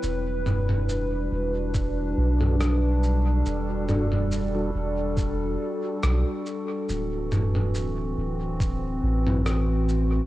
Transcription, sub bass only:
X:1
M:4/4
L:1/8
Q:"Swing 16ths" 1/4=70
K:Em
V:1 name="Sub bass" clef=bass
E,,,3 E,,,2 B,,,3 | E,,,3 E,,,2 z B,,, z | D,,,3 D,,,2 A,,,3 |]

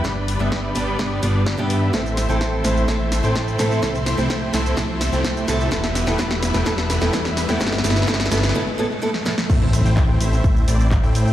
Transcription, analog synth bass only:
X:1
M:4/4
L:1/16
Q:1/4=127
K:Am
V:1 name="Analog synth bass" clef=bass
G,,,3 G,,,3 G,,,2 G,,,2 G,,,3 G,,3 | A,,,3 A,,,3 A,,,2 A,,,3 A,,3 A,,2 | C,,3 C,,3 C,,2 C,,3 C,,3 C,,2 | E,,,3 E,,, E,,,3 E,,, E,,,3 E,,, E,,3 E,, |
G,,,2 G,,,2 G,,,2 G,,,2 z8 | A,,,3 A,,,3 A,,,2 A,,,2 A,,,3 A,,3 |]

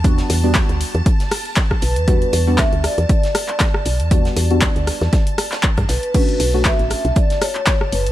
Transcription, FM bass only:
X:1
M:4/4
L:1/16
Q:"Swing 16ths" 1/4=118
K:Edor
V:1 name="FM bass" clef=bass
E,, z E,,2 z D,, z E,, z6 B,,, E,,- | E,, z E,,2 z D,, z E,, z6 B,,, E,,- | E,, z E,,2 z D,, z E,, z4 z G,, B,,, z | z2 B,,,2 z A,,, z B,,, z6 F,,, B,,, |]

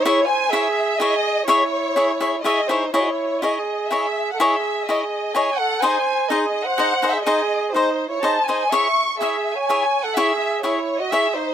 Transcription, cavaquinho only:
X:1
M:3/4
L:1/8
Q:1/4=125
K:C#m
V:1 name="Cavaquinho"
[EGce] z [EGce] z [EGce] z | [EGce] z [EGce] [EGce] [EGce] [EGce] | [EGcd] z [EGcd] z [EGcd] z | [EGcd] z [EGcd] z [EGcd] z |
[DG^Bd] z [DGBd] z [DGBd] [DGBd] | [DG^Bd] z [DGBd] z [DGBd] [DGBd] | [EGce] z [EGce] z [EGce] z | [EGce] z [EGce] z [EGce] z |]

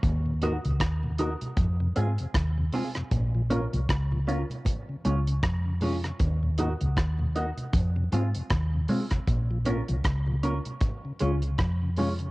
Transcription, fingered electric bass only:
X:1
M:4/4
L:1/16
Q:"Swing 16ths" 1/4=78
K:Ebdor
V:1 name="Fingered electric bass" clef=bass
E,,3 D,, E,,3 z F,,2 A,, z E,,2 z2 | B,,,3 C,, D,,3 z3 D,,2 F,,4 | E,,3 D,, E,,3 z F,,2 A,, z E,,2 z2 | B,,,3 C,, D,,3 z3 D,,2 F,,4 |]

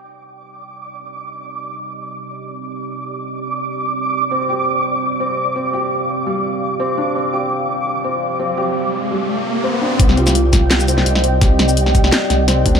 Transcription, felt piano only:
X:1
M:4/4
L:1/8
Q:1/4=169
K:Cm
V:1 name="Felt piano"
z8 | z8 | z8 | C G z3 C2 C |
G z2 G,3 C D | C G z3 C2 C | G z2 G,3 C D | C G z3 C2 C |
G z2 G,3 C D |]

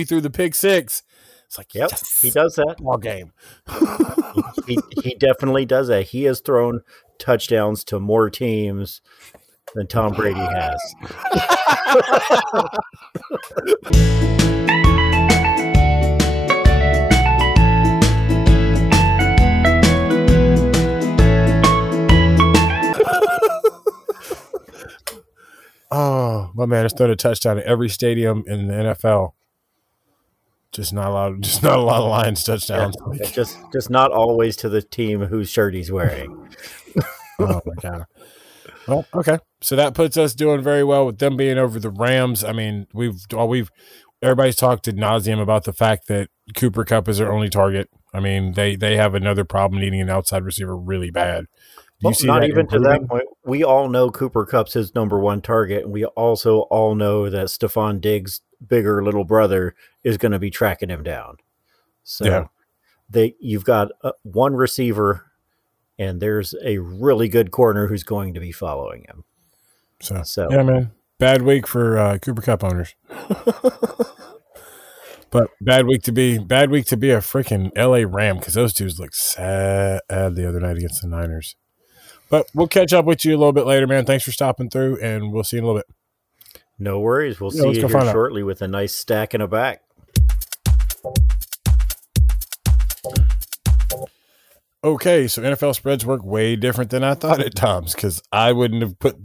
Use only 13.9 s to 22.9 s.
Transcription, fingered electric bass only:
X:1
M:4/4
L:1/8
Q:"Swing" 1/4=132
K:A
V:1 name="Fingered electric bass" clef=bass
A,,,4 E,,,4 | D,,4 C,,2 B,,,2 | A,,,2 A,,,2 G,,,2 F,,,2 | E,,,4 B,,,4 |
A,,,4 E,,4 |]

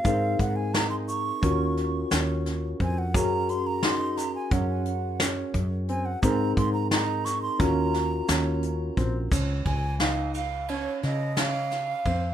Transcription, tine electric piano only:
X:1
M:9/8
L:1/8
Q:3/8=58
K:Db
V:1 name="Tine electric piano"
[CEAB]4 [DFGB]4- [DFGB] | [DGAB]8- [DGAB] | [CEAB]4 [DFGB]4- [DFGB] | z8 z |]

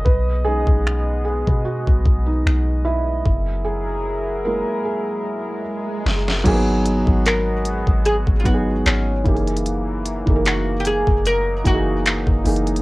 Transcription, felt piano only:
X:1
M:4/4
L:1/16
Q:"Swing 16ths" 1/4=75
K:F#mix
V:1 name="Felt piano"
B2 G4 G2 F3 D3 E2- | E2 G4 A2 G6 z2 | [F,A,B,DG]6 z4 [F,B,DFG]4 [E,A,D=G^G]2- | [E,A,D=G^G]2 z [E,A,DGA]6 z [E,A,DFG]3 z [E,A,DG]2 |]
V:2 name="Felt piano"
z2 [G,CD]6 z8 | z6 [G,A,E]6 z4 | z16 | z16 |]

